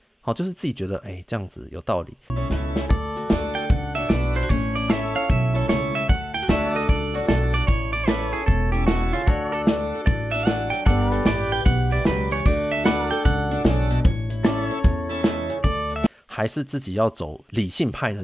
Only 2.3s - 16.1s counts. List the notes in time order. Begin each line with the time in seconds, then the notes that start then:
Already playing: B1 E3 E4 C#5
2.36 C#4 E4 A4 C#5
2.50 C#2 B2 E4 A4 C#5, snare
2.76 C#3, snare
2.89 D2 D3 A4 D5, kick, closed hi-hat
3.16 F#4, closed hi-hat
3.29 D2 A3 D4 F#4 A4 D5, snare, closed hi-hat
3.55 A4 G5
3.70 C#2 A2 F#5, kick, closed hi-hat
3.95 D4 F#4 A4 C#5 E5, closed hi-hat
4.09 B1 A3 F#4 A4 B4 D5, snare, closed hi-hat
4.35 E4 C5, closed hi-hat
4.42 F#4
4.49 A1 A2 A3 C#4 E4 C#5, kick, closed hi-hat
4.75 E4 D5, closed hi-hat
4.88 A3 C#4 E4 A4 C#5 E5, snare, closed hi-hat
5.15 C#5 F5
5.29 B1 E3 E5, kick, closed hi-hat
5.53 C#4 E4 A4 C#5, closed hi-hat
5.68 C#2 A3 E4 A4 C#5, snare, closed hi-hat
5.95 E4 E5, closed hi-hat
6.09 D2 D3 A4 F#5, kick, closed hi-hat
6.34 E4 G5, closed hi-hat
6.42 F#4
6.48 D2 A3 D4 F#4 A4 C#5 D5 E5, snare, closed hi-hat
6.70 D5
6.75 A4 D#5
6.88 C#2 A2 D5, kick, closed hi-hat
7.14 D4 F#4 A4 C#5, closed hi-hat
7.27 B1 A3 F#4 A4 D5, snare, closed hi-hat
7.54 F#4 D5, closed hi-hat
7.67 A1 A2 E4 C#5, kick, closed hi-hat
7.93 E4 D5, closed hi-hat
8.07 A3 C#4 E4 A4 B4 C#5 D5, snare, closed hi-hat
8.30 G#4 C#5
8.35 E4
8.46 E1 E3 A4, kick, closed hi-hat
8.72 C#4 E4 G4 A4 C#5, closed hi-hat
8.86 B2 E4 F#4 A4 C#5, snare, closed hi-hat
9.13 C#3 F4, closed hi-hat
9.26 D2 D3 D4 F#4 A4 C#5, kick, closed hi-hat
9.49 A4 D5, closed hi-hat
9.55 F#4
9.66 A3 D4 F#4 A4 D5, snare, closed hi-hat
9.95 A4
10.06 A1 A2 D5, kick, closed hi-hat
10.31 D4 F#4 A4 D5 E5, closed hi-hat
10.45 E3 F#4 A4 D5 F#5, snare, closed hi-hat
10.70 F#3 G5, closed hi-hat
10.86 G1 G3 D4 G4 A4 D5 F#5, kick, closed hi-hat
10.90 B4
11.11 G4 A4 B4, closed hi-hat
11.25 A1 D4 G4 B4 D5, snare, closed hi-hat
11.52 B4 G5
11.66 B1 D3 F#5, kick, closed hi-hat
11.90 G4 B4 D5 E5, closed hi-hat
12.04 C#2 F#3 G4 B4 D5, snare, closed hi-hat
12.31 E3 C#5, closed hi-hat
12.45 D2 D3 A3 D4 F#4 A4 D5, kick, closed hi-hat
12.71 F#4 E5, closed hi-hat
12.84 A3 D4 F#4 A4 B4 D5 F#5, snare, closed hi-hat
13.11 A4 G5
13.25 C#2 A2 F#5, kick, closed hi-hat
13.50 D4 F#4 A4 D5, closed hi-hat
13.64 B1 C#3 F#4 A4 D5, snare, closed hi-hat
13.90 B2, closed hi-hat
14.04 A1 A2 C#5, kick, closed hi-hat
14.30 E4, closed hi-hat
14.43 A3 C#4 E4 A4 C#5 D5, snare, closed hi-hat
14.66 C#5
14.71 C#5
14.84 E2 E3, kick, closed hi-hat
15.09 C#4 E4 A4 C#5 A5, closed hi-hat
15.23 B2 E4 A4 C#5, snare, closed hi-hat
15.50 C#3, closed hi-hat
15.64 D2 D3 A4 D5, kick, closed hi-hat
15.90 F#4, closed hi-hat
15.96 E5
16.02 F#4 A4